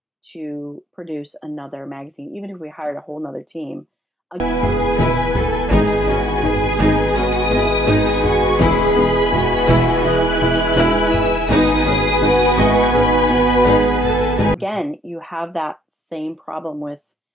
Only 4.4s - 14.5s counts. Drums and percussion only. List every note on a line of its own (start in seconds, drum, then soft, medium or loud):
4.63 taiko low-mid medium
4.99 taiko mid medium
5.35 taiko low loud
5.71 taiko loud
6.44 taiko low-mid medium
6.80 taiko medium
8.24 taiko low-mid medium
8.61 taiko loud
9.33 taiko low-mid medium
9.69 taiko medium
11.14 taiko low-mid medium
11.50 taiko loud
12.23 taiko low-mid medium
12.58 taiko medium
14.03 taiko low-mid medium
14.39 taiko loud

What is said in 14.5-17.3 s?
Again, mm-hmm. you have that same problem with